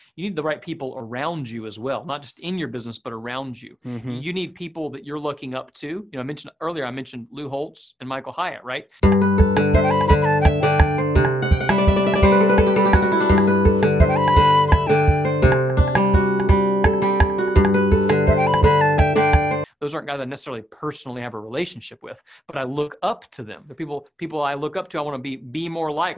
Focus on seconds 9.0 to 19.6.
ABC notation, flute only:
X:1
M:12/8
L:1/16
Q:3/8=113
K:G
V:1 name="Flute"
z8 e g b2 b3/2 b/2 a2 g2 g4- g/2 z3/2 | z24 | z8 e g b4- b3/2 c'/2 b2 g4- g/2 z3/2 | z24 |
z8 e g b2 b2 a2 g2 g4- g/2 z3/2 |]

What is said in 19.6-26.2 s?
Those aren't guys I necessarily personally have a relationship with, but I look up to them. The people people I look up to, I want to be be more like.